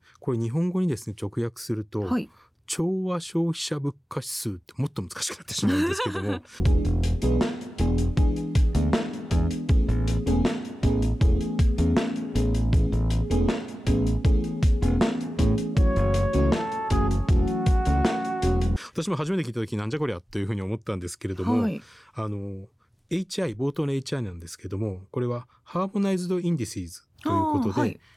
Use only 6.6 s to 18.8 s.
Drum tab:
HH |xxxxxxxxxxxxxxxx|xxxxxxxxxxxxxxxx|xxxxxxxxxxxxxxxx|xxxxxxxxxxxxxxxx|
SD |----o-------o---|----o-------o---|----o-------o---|----o-------o---|
BD |o-------o-o---o-|o-----o-o-o-----|o-----o-o-o---o-|o-----o-o-o-----|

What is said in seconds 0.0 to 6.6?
これ日本語にですね、直訳すると、はい。調和消費者物価指数ってもっと難しくなってしまうんですけども、